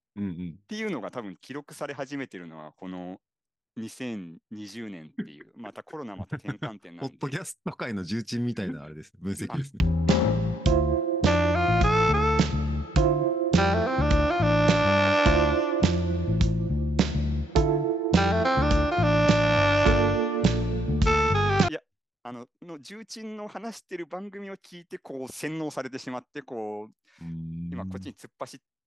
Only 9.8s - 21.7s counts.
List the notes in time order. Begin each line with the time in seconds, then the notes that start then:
Already playing: C#4 G4 C5
9.80 E2, kick
10.08 A2 G3 C4 C#4, snare, closed hi-hat
10.25 A1
10.66 D2 E4 F4 C5, kick, closed hi-hat
11.23 F2 D4, snare, closed hi-hat
11.56 F4
11.68 A1
11.81 A4, kick, closed hi-hat
12.09 D2
12.13 A4
12.39 snare, closed hi-hat
12.53 D2
12.96 D3 E4 F4 C5, kick, closed hi-hat
13.53 F2, snare, closed hi-hat
13.58 G3
13.74 A3
13.87 C4
13.98 D2 D4
14.11 kick, closed hi-hat
14.31 F4
14.40 A1 D4
14.68 snare, closed hi-hat
14.84 G2
15.25 D2 E4 F4 C5, kick, closed hi-hat
15.82 F2, snare, closed hi-hat
16.28 A1
16.41 kick, closed hi-hat
16.70 D2
16.99 snare, closed hi-hat
17.15 D2
17.55 D3 E4 F4 A4, kick, closed hi-hat
18.13 F2, snare, closed hi-hat
18.17 G3
18.33 A3
18.45 C4
18.57 D2
18.62 D4
18.71 kick, closed hi-hat
18.92 F4
18.98 A1
19.03 D4
19.28 A1, snare, closed hi-hat
19.56 G1
19.85 G1 A#3 F4 A4, kick, closed hi-hat
20.43 A#1, snare, closed hi-hat
20.88 D2
21.02 kick, closed hi-hat
21.06 A4
21.30 G1
21.35 G#4
21.50 G4
21.59 F4, snare, closed hi-hat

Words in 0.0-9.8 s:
うんうん。っていうのが多分記録され始めてるのはこの 2020年っていう、 またコロナまた転換点なんで。ポッドキャスト界の重鎮みたいなあれです。分析あですね。